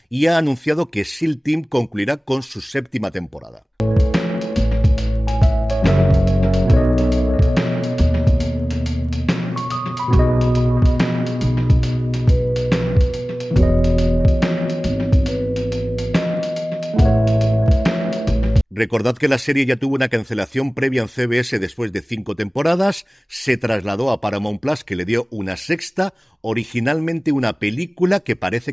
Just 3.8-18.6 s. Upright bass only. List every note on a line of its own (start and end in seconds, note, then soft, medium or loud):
3.80 3.90 A1 loud
4.56 5.81 A1 medium
5.84 6.61 F#1 loud
6.70 7.33 B1 loud
7.99 9.24 D#2 medium
10.13 10.76 B1 loud
11.42 12.94 B1 medium
13.56 14.19 E1 loud
14.84 16.09 G#1 medium
16.99 17.62 A1 loud
18.27 18.61 A1 medium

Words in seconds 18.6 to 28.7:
Recordad que la serie ya tuvo una cancelación previa en CBS después de cinco temporadas, se trasladó a Paramount Plus que le dio una sexta, originalmente una película que parece